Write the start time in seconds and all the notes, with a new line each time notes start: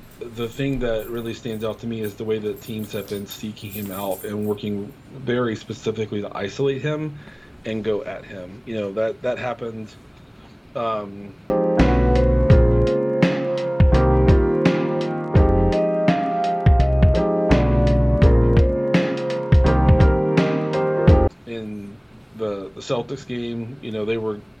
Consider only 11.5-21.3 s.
Already playing: F3 G#3 C4 D#4 G4 C5
11.77 B1 D3 A3 B3 C#4 F4 B4, snare, closed hi-hat
11.87 F#4
12.10 B4
12.15 C5, closed hi-hat
12.49 A#1 C#3 G#3 A#3 C4 F4, kick, closed hi-hat
12.87 closed hi-hat
13.22 snare, closed hi-hat
13.58 closed hi-hat
13.80 kick
13.92 C2 D#3 G3 A#3 C4 G4, closed hi-hat
14.27 D#3 G3 A#3 C4 F4, kick, closed hi-hat
14.65 snare, closed hi-hat
15.01 closed hi-hat
15.34 F1 F3 G#3 C4 D#4 G4, kick, closed hi-hat
15.72 D#5, closed hi-hat
16.08 F5, snare, closed hi-hat
16.44 closed hi-hat
16.66 kick
16.79 C2 D#5, closed hi-hat
17.03 kick
17.14 F3 G#3 C4 D#4, closed hi-hat
17.18 G4
17.49 B1 C#3 D3 A3 B3 F4 D5, snare, closed hi-hat
17.59 F#4
17.87 closed hi-hat
18.22 A#1 C#3 G#3 A#3 C4 F4 A#4, kick, closed hi-hat
18.57 C5, kick, closed hi-hat
18.94 snare, closed hi-hat
19.18 closed hi-hat
19.30 closed hi-hat
19.52 kick, closed hi-hat
19.64 C2 D#3 G3 A#3 C4 G4, closed hi-hat
19.89 kick
19.99 D#3 G3 A#3 C4 A#4, kick, closed hi-hat
20.37 A#4 D#5, snare, closed hi-hat
20.73 G4 C5, closed hi-hat
20.96 F4 A#4
21.07 F1 F3 G#3 C4 D#4 G4, kick, closed hi-hat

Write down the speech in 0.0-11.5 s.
the thing that really stands out to me is the way that teams have been seeking him out and working very specifically to isolate him and go at him. You know that that happened um,